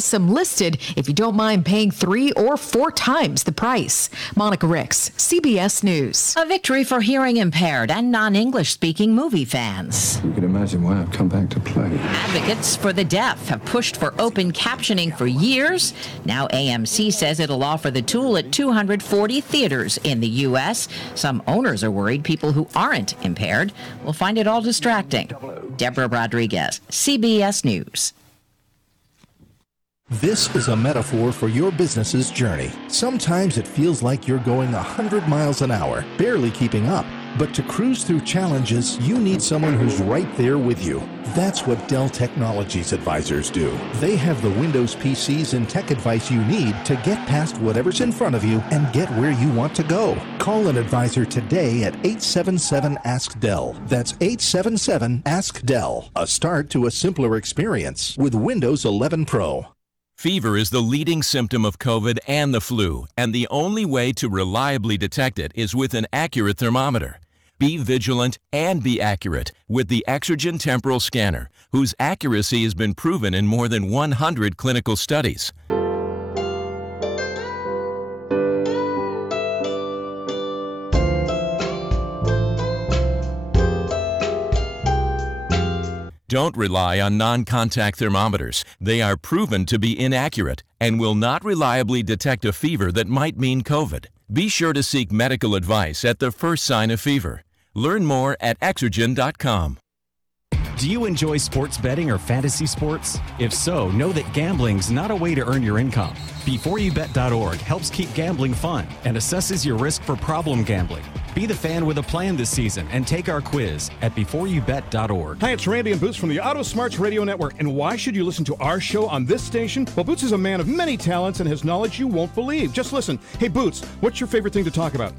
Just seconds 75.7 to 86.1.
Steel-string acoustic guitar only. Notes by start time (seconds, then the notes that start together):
76.37 F5
77.02 D5
77.18 C5
77.36 B4
78.65 B4
79.14 A4
79.31 E5
79.64 D5
80.28 D5
80.95 F5
81.28 E5
81.61 D5
82.28 C5
82.59 C5
83.58 C5
83.91 E5
84.56 F5
84.86 G5
85.52 F5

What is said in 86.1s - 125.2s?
Don't rely on non contact thermometers. They are proven to be inaccurate and will not reliably detect a fever that might mean COVID. Be sure to seek medical advice at the first sign of fever. Learn more at exergen.com. Do you enjoy sports betting or fantasy sports? If so, know that gambling's not a way to earn your income. BeforeYouBet.org helps keep gambling fun and assesses your risk for problem gambling. Be the fan with a plan this season and take our quiz at beforeyoubet.org. Hi, it's Randy and Boots from the Auto Smarts Radio Network. And why should you listen to our show on this station? Well, Boots is a man of many talents and has knowledge you won't believe. Just listen. Hey, Boots, what's your favorite thing to talk about?